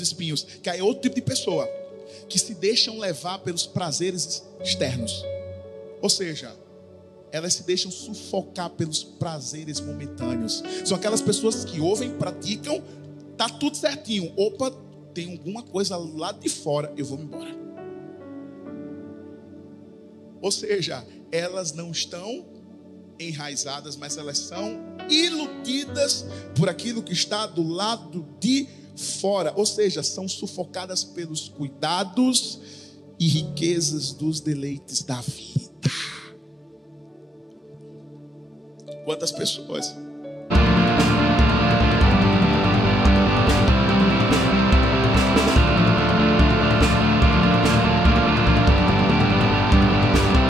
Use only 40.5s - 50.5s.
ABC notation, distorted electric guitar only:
X:1
M:4/4
L:1/8
Q:1/4=144
K:Gdor
V:1 name="Distorted electric guitar" clef=bass
[D,F,B,D] [D,F,B,D] [D,F,B,D] [D,F,B,D] [D,F,B,D] [D,F,B,D] [D,F,B,D] [G,,D,G,=B,D] | [G,,D,G,=B,D] [G,,D,G,B,D] [G,,D,G,B,D] [G,,D,G,B,D] [G,,D,G,B,D] [G,,D,G,B,D] [G,,D,G,B,D] [C,G,CE] | [C,G,CE] [C,G,CE] [C,G,CE] [C,G,CE] [C,G,CE] [C,G,CE] [C,G,CE] [C,G,CE] | [D,F,A,D] [D,F,A,D] [D,F,A,D] [D,F,A,D] [D,F,A,D] [D,F,A,D] [D,F,A,D] [D,F,A,D] |
[D,F,B,D] [D,F,B,D] [D,F,B,D] [D,F,B,D] [D,F,B,D] [D,F,B,D] [D,F,B,D] [G,,D,G,=B,D] | [G,,D,G,=B,D] [G,,D,G,B,D] [G,,D,G,B,D] [G,,D,G,B,D] [G,,D,G,B,D] [G,,D,G,B,D] [G,,D,G,B,D] [C,G,CE] |]